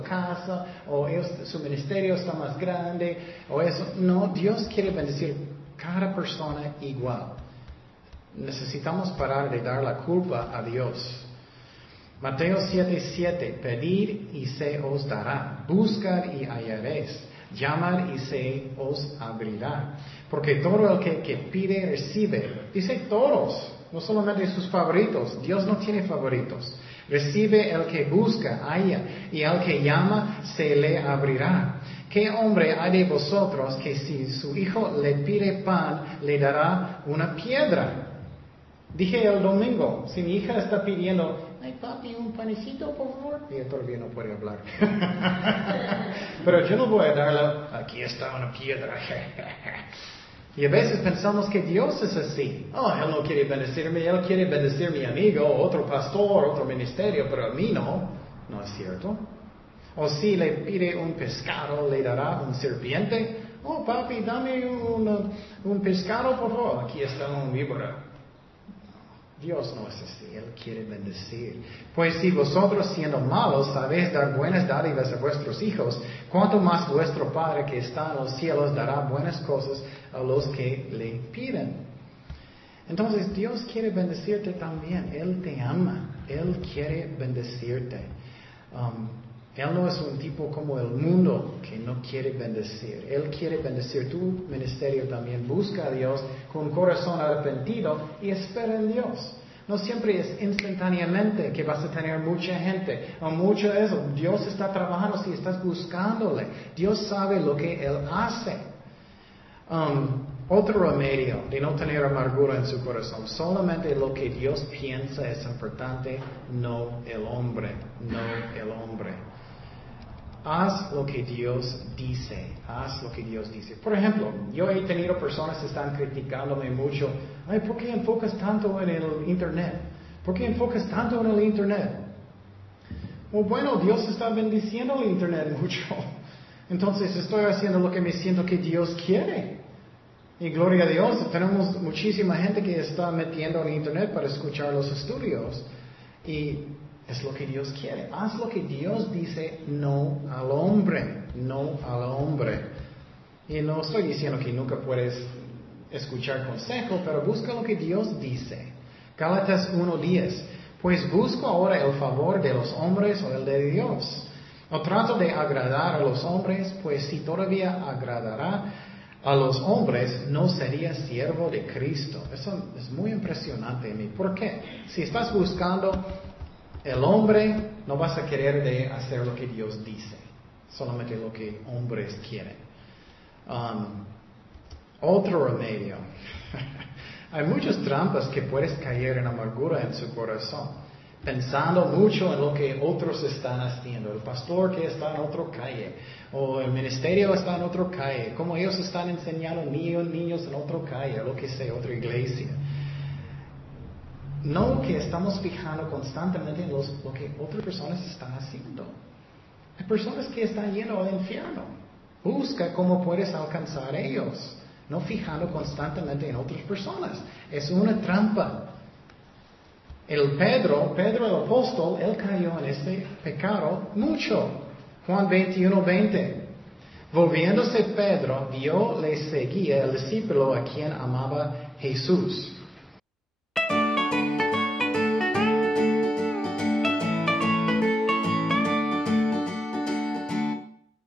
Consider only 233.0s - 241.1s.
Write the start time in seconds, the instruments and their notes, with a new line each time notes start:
233.57 clean electric guitar E5
233.69 steel-string acoustic guitar D3 A3 D4 F#4 A4, clean electric guitar D5
233.97 steel-string acoustic guitar D4 F#4 A4, clean electric guitar C#5
234.11 steel-string acoustic guitar D3 A3 D4 F#4 A4, clean electric guitar B4
234.38 steel-string acoustic guitar D4 F#4 A4, clean electric guitar A4
234.52 steel-string acoustic guitar A3 D4 F#4 A4, clean electric guitar C#5
234.80 steel-string acoustic guitar D4 F#4 A4, clean electric guitar B4
234.94 steel-string acoustic guitar D3 A3 D4 F#4 A4, clean electric guitar A4
235.21 steel-string acoustic guitar D4 F#4 A4, clean electric guitar F#4
235.34 steel-string acoustic guitar D3 A3 D4 F#4 A4, clean electric guitar A4
235.63 steel-string acoustic guitar D4 F#4 A4
235.76 steel-string acoustic guitar D3 A3 D4 F#4 A4
236.03 steel-string acoustic guitar D4 F#4 A4
236.17 steel-string acoustic guitar A3 D4 F#4 A4
236.39 clean electric guitar G4
236.44 steel-string acoustic guitar D4 F#4 A4
236.58 steel-string acoustic guitar D3 A3 D4 F#4 A4
236.85 steel-string acoustic guitar D4 F#4 A4, clean electric guitar E5
237.00 steel-string acoustic guitar A2 E3 A3 C#4 E4 A4
237.26 steel-string acoustic guitar A3 C#4 E4 A4, clean electric guitar D5
237.41 steel-string acoustic guitar A2 E3 A3 C#4 E4 A4, clean electric guitar C#5
237.68 steel-string acoustic guitar A3 C#4 E4 A4, clean electric guitar B4
237.82 steel-string acoustic guitar A3 C#4 E4 A4, clean electric guitar A4
238.09 steel-string acoustic guitar A3 C#4 E4 A4, clean electric guitar C#5
238.23 steel-string acoustic guitar A2 E3 A3 C#4 E4 A4
238.49 steel-string acoustic guitar A3 C#4 E4 A4, clean electric guitar D5
238.64 steel-string acoustic guitar D3 A3 D4 F#4 A4
238.91 steel-string acoustic guitar D4 F#4 A4
239.06 steel-string acoustic guitar D3 A3 D4 F#4 A4
239.32 steel-string acoustic guitar D4 F#4 A4
239.46 steel-string acoustic guitar A3 D4 F#4 A4
239.73 steel-string acoustic guitar D4 F#4 A4
239.87 steel-string acoustic guitar D3 A3 D4 F#4 A4
240.14 steel-string acoustic guitar D4 F#4 A4
240.29 steel-string acoustic guitar D3 A3 D4 F#4 A4